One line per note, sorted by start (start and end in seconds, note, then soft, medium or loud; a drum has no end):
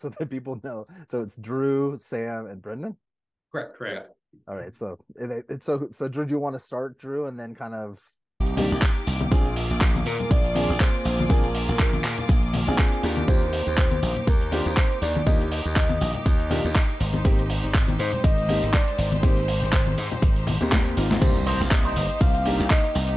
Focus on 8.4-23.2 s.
8.40 8.66 C2 loud
8.40 16.96 A#3 medium
8.40 9.28 D#4 medium
8.40 9.07 G4 medium
8.40 9.28 G4 medium
8.40 16.96 D6 medium
8.46 closed hi-hat soft
8.57 8.71 A#3 medium
8.57 8.71 D4 medium
8.57 8.72 D#4 medium
8.57 8.72 G4 medium
8.57 open hi-hat loud
8.57 high conga medium
8.57 low conga medium
8.71 8.80 C2 medium
8.71 closed hi-hat soft
8.82 kick loud
8.82 clap loud
8.82 closed hi-hat medium
8.96 closed hi-hat soft
9.07 9.27 C2 medium
9.07 open hi-hat medium
9.21 closed hi-hat soft
9.21 high bongo medium
9.21 high conga medium
9.31 9.65 A#1 medium
9.31 9.46 C4 medium
9.31 9.46 D4 medium
9.31 13.00 F4 medium
9.31 9.46 F4 medium
9.31 13.00 G#4 medium
9.31 9.46 G#4 medium
9.31 kick loud
9.31 closed hi-hat medium
9.46 closed hi-hat soft
9.56 open hi-hat loud
9.70 10.02 A#1 medium
9.70 closed hi-hat soft
9.81 kick loud
9.81 clap loud
9.81 closed hi-hat medium
9.95 closed hi-hat soft
9.95 high conga medium
10.06 10.17 A#2 medium
10.06 10.33 A#4 loud
10.06 open hi-hat medium
10.20 closed hi-hat soft
10.20 low conga medium
10.31 10.64 A#1 loud
10.31 10.82 D5 loud
10.31 kick loud
10.31 closed hi-hat medium
10.45 closed hi-hat soft
10.55 10.69 C4 medium
10.55 10.70 D4 medium
10.55 10.70 F4 medium
10.55 10.70 G#4 medium
10.55 open hi-hat loud
10.55 high conga medium
10.69 10.78 A#1 medium
10.69 closed hi-hat soft
10.80 11.30 C5 loud
10.80 kick loud
10.80 clap loud
10.80 closed hi-hat medium
10.94 closed hi-hat soft
11.05 11.25 A#1 medium
11.05 open hi-hat medium
11.19 closed hi-hat soft
11.19 high conga medium
11.29 11.64 A#1 loud
11.29 11.44 C4 medium
11.29 11.44 D4 medium
11.29 11.44 F4 medium
11.29 11.44 G#4 medium
11.29 12.25 A#4 medium
11.29 kick loud
11.29 closed hi-hat medium
11.44 closed hi-hat soft
11.55 open hi-hat loud
11.68 12.00 A#1 medium
11.68 closed hi-hat soft
11.79 kick loud
11.79 clap loud
11.79 closed hi-hat medium
11.93 closed hi-hat soft
11.93 high conga medium
12.04 12.15 A#2 medium
12.04 clap medium
12.04 open hi-hat medium
12.18 closed hi-hat soft
12.18 low conga medium
12.29 12.63 A#1 loud
12.29 kick loud
12.29 closed hi-hat medium
12.43 closed hi-hat soft
12.54 open hi-hat loud
12.54 high conga medium
12.54 low conga medium
12.67 12.76 A#1 medium
12.67 13.01 C4 medium
12.67 13.01 D4 medium
12.67 13.01 F4 medium
12.67 13.01 G#4 loud
12.67 high bongo medium
12.78 kick loud
12.78 clap loud
12.78 closed hi-hat medium
12.92 closed hi-hat soft
13.03 13.23 D#2 medium
13.03 13.25 A#3 medium
13.03 13.26 D4 medium
13.03 21.18 D#4 medium
13.03 13.26 F4 medium
13.03 21.18 G4 medium
13.03 13.26 G4 medium
13.03 open hi-hat medium
13.17 closed hi-hat soft
13.17 high bongo medium
13.17 high conga medium
13.28 13.62 D#2 loud
13.28 13.42 A#3 medium
13.28 13.42 D4 medium
13.28 13.43 F4 medium
13.28 13.43 G4 medium
13.28 14.29 C5 loud
13.28 kick loud
13.28 closed hi-hat medium
13.42 closed hi-hat soft
13.53 open hi-hat loud
13.67 13.99 D#2 medium
13.67 closed hi-hat soft
13.78 kick loud
13.78 clap loud
13.78 closed hi-hat medium
13.91 closed hi-hat soft
13.91 high conga medium
14.03 14.13 A#1 medium
14.03 open hi-hat medium
14.16 closed hi-hat soft
14.16 low conga medium
14.27 14.61 D#2 loud
14.27 14.52 A#4 medium
14.27 kick loud
14.27 closed hi-hat medium
14.41 closed hi-hat soft
14.52 14.66 A#3 medium
14.52 14.66 D4 medium
14.52 14.66 F4 medium
14.52 14.67 G4 medium
14.52 14.98 C5 loud
14.52 open hi-hat loud
14.52 high conga medium
14.66 14.75 D#2 medium
14.66 closed hi-hat soft
14.77 kick loud
14.77 clap loud
14.77 closed hi-hat medium
14.91 closed hi-hat soft
15.02 15.22 D#2 medium
15.02 15.25 D5 loud
15.02 open hi-hat medium
15.16 closed hi-hat soft
15.16 high conga medium
15.26 15.60 D#2 loud
15.26 15.41 A#3 medium
15.26 15.41 D4 medium
15.26 15.41 F4 medium
15.26 15.41 G4 medium
15.26 15.38 D#5 loud
15.26 kick loud
15.26 closed hi-hat medium
15.41 closed hi-hat soft
15.51 16.96 D#5 loud
15.51 open hi-hat loud
15.65 15.97 D#2 medium
15.65 closed hi-hat soft
15.76 kick loud
15.76 clap loud
15.76 closed hi-hat medium
15.89 closed hi-hat soft
15.89 high conga medium
16.01 16.12 A#1 medium
16.01 open hi-hat medium
16.15 closed hi-hat soft
16.15 low conga medium
16.26 16.60 D#2 loud
16.26 kick loud
16.26 closed hi-hat medium
16.40 closed hi-hat soft
16.50 16.65 A#3 medium
16.50 16.65 D4 medium
16.50 16.65 F4 medium
16.50 16.65 G4 loud
16.50 open hi-hat loud
16.50 high conga medium
16.50 low conga medium
16.65 16.73 D#2 loud
16.75 kick loud
16.75 clap loud
16.75 closed hi-hat medium
16.90 closed hi-hat soft
17.00 17.20 G#1 medium
17.00 21.18 G#3 medium
17.00 21.18 C5 medium
17.00 open hi-hat medium
17.13 closed hi-hat soft
17.13 high bongo soft
17.13 high conga medium
17.25 17.59 G#1 loud
17.25 17.39 A#3 medium
17.25 17.39 C4 medium
17.25 17.39 D#4 medium
17.25 17.39 G4 medium
17.25 kick loud
17.25 closed hi-hat medium
17.39 closed hi-hat soft
17.50 open hi-hat loud
17.64 17.95 G#1 medium
17.64 closed hi-hat soft
17.74 kick loud
17.74 clap loud
17.74 closed hi-hat medium
17.88 closed hi-hat soft
17.88 high conga medium
17.99 18.10 G#2 medium
17.99 18.22 C5 loud
17.99 open hi-hat medium
18.13 closed hi-hat soft
18.13 low conga medium
18.24 18.58 G#1 loud
18.24 18.75 D#5 loud
18.24 kick loud
18.24 closed hi-hat loud
18.38 closed hi-hat soft
18.48 18.63 A#3 medium
18.48 18.63 C4 medium
18.48 18.63 D#4 medium
18.48 18.63 G4 loud
18.48 open hi-hat loud
18.48 high conga medium
18.63 18.71 G#1 loud
18.63 closed hi-hat soft
18.73 19.22 D5 loud
18.73 kick loud
18.73 clap loud
18.73 closed hi-hat loud
18.88 closed hi-hat soft
18.98 19.18 G#1 medium
18.98 open hi-hat medium
19.12 closed hi-hat soft
19.12 high conga medium
19.23 19.57 G#1 loud
19.23 19.37 A#3 medium
19.23 19.37 C4 medium
19.23 19.38 D#4 medium
19.23 19.38 G4 medium
19.23 20.18 C5 medium
19.23 kick loud
19.23 closed hi-hat loud
19.37 closed hi-hat soft
19.48 open hi-hat loud
19.62 19.94 G#1 medium
19.73 kick loud
19.73 clap loud
19.73 closed hi-hat loud
19.87 closed hi-hat soft
19.87 high conga medium
19.98 20.08 G#2 medium
19.98 open hi-hat medium
20.12 closed hi-hat soft
20.12 high bongo medium
20.12 low conga medium
20.22 20.56 G#1 loud
20.22 kick loud
20.22 closed hi-hat medium
20.36 closed hi-hat soft
20.47 open hi-hat loud
20.47 high conga medium
20.47 low conga medium
20.61 20.93 D#2 medium
20.61 20.94 A#3 medium
20.61 20.94 C4 medium
20.61 20.95 D#4 medium
20.61 20.95 G4 loud
20.61 closed hi-hat soft
20.61 high bongo medium
20.72 kick loud
20.72 snare loud
20.72 clap loud
20.72 closed hi-hat loud
20.86 closed hi-hat soft
20.97 21.17 G#1 medium
20.97 21.19 A#3 medium
20.97 21.19 C4 medium
20.97 21.19 D#4 medium
20.97 21.20 F4 loud
20.97 open hi-hat medium
21.11 snare medium
21.11 closed hi-hat soft
21.11 high bongo medium
21.11 high conga medium
21.21 21.55 C2 loud
21.21 21.36 A#3 medium
21.21 23.17 A#3 medium
21.21 21.36 D4 medium
21.21 23.17 D#4 medium
21.21 21.36 D#4 medium
21.21 23.17 G4 medium
21.21 21.36 G4 medium
21.21 21.62 C5 loud
21.21 23.17 C5 medium
21.21 kick loud
21.21 closed hi-hat medium
21.21 crash loud
21.21 impact medium
21.36 closed hi-hat soft
21.46 21.60 D#4 loud
21.46 21.60 G4 loud
21.46 21.60 A#4 loud
21.46 21.60 C5 loud
21.46 open hi-hat loud
21.60 21.92 C2 medium
21.60 closed hi-hat soft
21.65 21.73 F5 medium
21.71 22.22 D#5 loud
21.71 kick loud
21.71 clap loud
21.71 closed hi-hat medium
21.85 22.03 D#4 medium
21.85 22.03 G4 medium
21.85 22.03 A#4 medium
21.85 22.03 C5 loud
21.85 closed hi-hat soft
21.96 22.07 G1 medium
21.96 open hi-hat loud
22.10 closed hi-hat soft
22.21 22.55 C2 loud
22.21 22.72 F5 loud
22.21 muted clean electric guitar stroke soft
22.21 kick loud
22.21 closed hi-hat medium
22.35 closed hi-hat soft
22.45 22.60 A#3 medium
22.45 22.60 D4 medium
22.45 22.60 D#4 medium
22.45 22.60 G4 medium
22.45 open hi-hat loud
22.60 22.68 C2 loud
22.60 closed hi-hat soft
22.70 23.17 D#5 loud
22.70 kick loud
22.70 clap loud
22.70 closed hi-hat medium
22.84 muted clean electric guitar stroke medium
22.84 closed hi-hat soft
22.95 23.15 C2 medium
22.95 muted clean electric guitar stroke loud
22.95 open hi-hat loud
23.09 muted clean electric guitar stroke soft
23.09 closed hi-hat soft